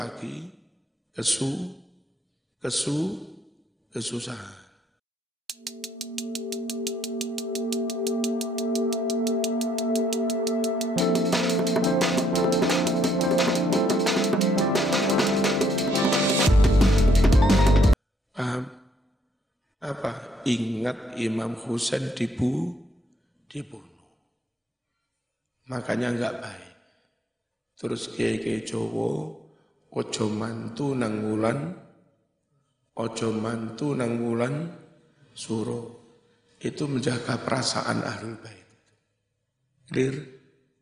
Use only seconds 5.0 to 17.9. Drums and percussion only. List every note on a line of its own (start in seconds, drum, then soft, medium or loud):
5.50 closed hi-hat medium
5.67 closed hi-hat medium
5.84 closed hi-hat medium
6.01 closed hi-hat medium
6.18 closed hi-hat medium
6.35 closed hi-hat medium
6.52 closed hi-hat medium
6.70 closed hi-hat medium
6.87 closed hi-hat medium
7.04 closed hi-hat medium
7.21 closed hi-hat medium
7.38 closed hi-hat medium
7.55 closed hi-hat medium
7.73 closed hi-hat medium
7.90 closed hi-hat medium
8.07 closed hi-hat medium
8.24 closed hi-hat medium
8.41 closed hi-hat medium
8.58 closed hi-hat medium
8.75 closed hi-hat medium
8.93 closed hi-hat medium
9.10 closed hi-hat medium
9.27 closed hi-hat medium
9.44 closed hi-hat medium
9.61 closed hi-hat medium
9.78 closed hi-hat medium
9.96 closed hi-hat medium
10.13 closed hi-hat medium
10.30 closed hi-hat medium
10.47 closed hi-hat medium
10.64 closed hi-hat medium
10.81 closed hi-hat medium
10.98 closed hi-hat medium
11.15 closed hi-hat medium
11.15 high bongo soft
11.25 closed hi-hat soft
11.32 snare loud
11.32 closed hi-hat medium
11.32 high bongo medium
11.42 snare soft
11.50 closed hi-hat medium
11.59 high bongo soft
11.67 closed hi-hat medium
11.76 high bongo medium
11.84 closed hi-hat medium
12.01 snare loud
12.01 closed hi-hat medium
12.01 high bongo soft
12.11 snare soft
12.17 closed hi-hat medium
12.17 high bongo medium
12.35 closed hi-hat medium
12.44 high bongo soft
12.52 closed hi-hat medium
12.61 snare soft
12.61 high bongo medium
12.70 snare loud
12.70 closed hi-hat medium
12.86 closed hi-hat medium
12.86 high bongo medium
12.96 closed hi-hat soft
13.04 closed hi-hat medium
13.04 high bongo medium
13.21 closed hi-hat medium
13.31 closed hi-hat soft
13.31 high bongo soft
13.38 snare loud
13.38 closed hi-hat medium
13.47 snare medium
13.47 high bongo medium
13.55 closed hi-hat medium
13.73 closed hi-hat medium
13.73 high bongo soft
13.89 closed hi-hat medium
13.89 high bongo medium
13.99 closed hi-hat soft
14.06 snare loud
14.06 closed hi-hat medium
14.16 snare soft
14.16 high bongo soft
14.24 closed hi-hat medium
14.33 high bongo medium
14.41 closed hi-hat medium
14.58 closed hi-hat medium
14.58 high bongo soft
14.75 snare loud
14.75 closed hi-hat medium
14.75 high bongo medium
14.84 snare soft
14.92 snare loud
14.92 closed hi-hat medium
15.01 snare soft
15.01 high bongo soft
15.10 closed hi-hat medium
15.18 snare loud
15.18 closed hi-hat medium
15.18 high bongo medium
15.27 snare soft
15.27 closed hi-hat medium
15.36 closed hi-hat medium
15.44 snare loud
15.44 closed hi-hat medium
15.44 high bongo soft
15.61 closed hi-hat medium
15.61 high bongo medium
15.70 closed hi-hat soft
15.78 closed hi-hat medium
15.88 high bongo soft
15.95 closed hi-hat medium
15.95 closed hi-hat loud
16.05 high bongo medium
16.12 snare loud
16.12 closed hi-hat medium
16.22 snare soft
16.29 closed hi-hat medium
16.29 high bongo soft
16.39 snare loud
16.39 closed hi-hat medium
16.46 kick loud
16.46 closed hi-hat medium
16.64 kick medium
16.64 snare medium
16.64 closed hi-hat loud
16.64 closed hi-hat medium
16.64 high bongo medium
16.73 closed hi-hat soft
16.81 snare loud
16.81 closed hi-hat medium
16.81 high bongo medium
16.91 snare soft
16.98 closed hi-hat medium
16.98 closed hi-hat loud
17.08 high bongo soft
17.15 closed hi-hat medium
17.24 snare soft
17.24 high bongo medium
17.32 kick loud
17.32 closed hi-hat loud
17.32 closed hi-hat medium
17.50 snare loud
17.50 closed hi-hat medium
17.50 high bongo soft
17.59 snare soft
17.66 closed hi-hat medium
17.66 high bongo medium
17.76 snare soft
17.83 kick loud
17.83 closed hi-hat medium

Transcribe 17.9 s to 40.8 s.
Paham? Apa? Ingat Imam Husain dibu, dibunuh. Makanya enggak baik. Terus kiai-kiai Jawa ojo mantu nang wulan ojo mantu nang wulan suro. Itu menjaga perasaan ahlul bait. Clear?